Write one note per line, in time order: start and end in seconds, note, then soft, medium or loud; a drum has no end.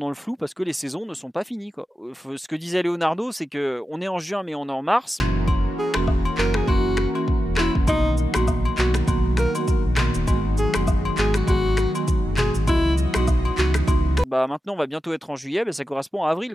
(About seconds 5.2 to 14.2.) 5.20 5.67 F#1 loud
5.20 5.37 E3 medium
5.20 7.84 E3 medium
5.20 5.37 A#3 medium
5.20 5.37 C#4 medium
5.20 7.85 C#4 medium
5.20 5.37 F#4 medium
5.20 12.63 F#4 medium
5.20 10.24 A#4 medium
5.47 kick loud
5.47 high agogo medium
5.79 5.93 G#4 medium
5.94 6.30 E1 medium
5.94 6.10 E3 medium
5.94 6.10 A#3 medium
5.94 6.10 C#4 medium
5.94 6.10 F#4 medium
5.94 finger snap loud
5.94 cross-stick loud
5.94 high agogo medium
6.07 kick loud
6.07 low woodblock medium
6.25 high agogo medium
6.37 6.62 F#1 loud
6.37 6.57 E3 medium
6.37 6.57 A#3 medium
6.37 6.57 C#4 medium
6.37 6.57 F#4 medium
6.37 6.53 A#4 medium
6.37 clap medium
6.54 6.66 G#4 medium
6.54 finger snap medium
6.54 cross-stick medium
6.67 7.06 F#1 loud
6.67 6.87 E3 medium
6.67 6.87 A#3 medium
6.67 6.87 C#4 medium
6.67 6.87 F#4 loud
6.67 7.13 F#4 medium
6.67 kick loud
6.67 high agogo medium
6.97 finger snap medium
6.97 cross-stick medium
7.15 7.30 E3 medium
7.15 7.30 A#3 medium
7.15 7.30 C#4 medium
7.15 7.30 F#4 medium
7.15 high agogo medium
7.28 kick medium
7.45 7.69 E1 medium
7.56 7.77 E3 medium
7.56 7.77 A#3 medium
7.56 7.77 C#4 medium
7.56 7.73 E4 medium
7.56 7.77 F#4 medium
7.56 finger snap medium
7.56 cross-stick loud
7.56 clap loud
7.56 high agogo medium
7.75 7.85 F#1 medium
7.75 kick medium
7.87 8.26 B1 loud
7.87 8.31 D#3 medium
7.87 10.25 D#3 medium
7.87 14.24 F#3 medium
7.87 8.31 A#3 medium
7.87 8.31 B3 medium
7.87 8.14 D#4 loud
7.87 8.31 F#4 loud
7.87 kick loud
7.87 high agogo medium
7.87 shaker medium
8.17 shaker medium
8.34 8.70 A#1 medium
8.34 8.50 D#3 medium
8.34 8.50 A#3 medium
8.34 8.50 B3 medium
8.34 8.50 F#4 medium
8.34 8.46 F#4 medium
8.34 finger snap loud
8.34 cross-stick loud
8.34 high agogo medium
8.34 shaker medium
8.47 kick medium
8.47 low woodblock medium
8.47 shaker medium
8.65 high agogo medium
8.77 9.02 B1 medium
8.77 8.97 D#3 medium
8.77 8.97 A#3 medium
8.77 8.97 B3 medium
8.77 8.97 F#4 medium
8.77 8.93 F#4 medium
8.77 clap medium
8.77 shaker soft
8.94 finger snap medium
8.94 cross-stick medium
8.94 shaker medium
9.07 9.46 B1 loud
9.07 9.27 D#3 medium
9.07 9.27 A#3 medium
9.07 9.27 B3 medium
9.07 9.27 F#4 loud
9.07 kick loud
9.07 high agogo medium
9.07 shaker medium
9.37 9.53 A#4 medium
9.37 finger snap medium
9.37 cross-stick medium
9.37 shaker soft
9.55 9.70 D#3 medium
9.55 9.70 A#3 medium
9.55 9.70 B3 medium
9.55 9.70 F#4 medium
9.55 high agogo medium
9.55 shaker medium
9.68 kick loud
9.68 shaker medium
9.85 10.09 A#1 medium
9.96 10.17 D#3 medium
9.96 10.17 A#3 medium
9.96 10.17 B3 medium
9.96 10.17 F#4 medium
9.96 finger snap medium
9.96 cross-stick medium
9.96 clap medium
9.96 mid tom loud
9.96 high agogo medium
9.96 shaker medium
10.14 10.25 D#1 medium
10.14 shaker medium
10.27 10.66 G#1 loud
10.27 10.71 D#3 medium
10.27 12.65 D#3 medium
10.27 10.71 G#3 medium
10.27 12.65 G#3 medium
10.27 10.71 B3 medium
10.27 10.71 F#4 loud
10.27 kick loud
10.27 high agogo medium
10.27 shaker medium
10.57 10.73 G#4 medium
10.57 shaker medium
10.74 11.10 F#1 medium
10.74 10.90 D#3 medium
10.74 10.90 G#3 medium
10.74 10.90 B3 medium
10.74 10.90 F#4 medium
10.74 finger snap loud
10.74 cross-stick loud
10.74 high agogo medium
10.74 shaker medium
10.87 kick loud
10.87 low woodblock medium
10.87 shaker medium
11.05 high agogo medium
11.17 11.42 G#1 loud
11.17 11.37 D#3 medium
11.17 11.37 G#3 medium
11.17 11.37 B3 medium
11.17 11.37 F#4 medium
11.17 11.33 G#4 medium
11.17 clap medium
11.17 shaker medium
11.34 11.46 F#4 medium
11.34 finger snap medium
11.34 cross-stick medium
11.34 shaker medium
11.47 11.86 G#1 loud
11.47 11.67 D#3 medium
11.47 11.67 G#3 medium
11.47 11.67 B3 medium
11.47 11.67 F#4 loud
11.47 11.93 F#4 medium
11.47 kick loud
11.47 high agogo medium
11.47 shaker medium
11.77 finger snap medium
11.77 cross-stick medium
11.77 shaker soft
11.95 12.10 D#3 medium
11.95 12.10 G#3 medium
11.95 12.10 B3 medium
11.95 12.10 F#4 medium
11.95 high agogo medium
11.95 shaker medium
12.08 kick medium
12.08 shaker medium
12.25 12.49 F#1 medium
12.37 12.57 D#3 medium
12.37 12.57 G#3 medium
12.37 12.57 B3 medium
12.37 12.57 F#4 medium
12.37 12.53 G#4 medium
12.37 clap medium
12.37 mid tom loud
12.37 high agogo medium
12.37 shaker medium
12.55 12.69 G#1 medium
12.55 shaker medium
12.67 13.06 C#2 loud
12.67 13.11 E3 medium
12.67 14.24 E3 medium
12.67 13.11 B3 medium
12.67 12.94 E4 loud
12.67 14.24 F#4 medium
12.67 13.11 F#4 loud
12.67 13.11 D#5 medium
12.67 14.24 D#5 medium
12.67 kick loud
12.67 high agogo medium
12.67 shaker medium
12.98 shaker medium
13.14 13.50 B1 medium
13.14 13.30 E3 medium
13.14 13.30 B3 medium
13.14 13.30 D#4 medium
13.14 13.30 F#4 medium
13.14 13.26 F#4 medium
13.14 finger snap loud
13.14 cross-stick loud
13.14 high agogo medium
13.14 shaker medium
13.27 kick loud
13.27 low woodblock medium
13.27 shaker medium
13.45 high agogo medium
13.57 13.82 C#2 medium
13.57 13.77 E3 medium
13.57 13.77 B3 medium
13.57 13.77 D#4 medium
13.57 13.77 F#4 medium
13.57 13.73 F#4 medium
13.57 clap medium
13.57 shaker soft
13.74 finger snap medium
13.74 cross-stick loud
13.74 shaker medium
13.87 14.24 C#2 loud
13.87 14.07 E3 medium
13.87 14.07 B3 medium
13.87 14.07 D#4 medium
13.87 14.07 F#4 loud
13.87 kick loud
13.87 high agogo medium
13.87 shaker medium
14.17 14.24 B4 medium
14.17 finger snap medium
14.17 cross-stick medium
14.17 shaker soft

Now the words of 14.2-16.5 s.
Bah maintenant, on va bientôt être en juillet, mais ça correspond à avril,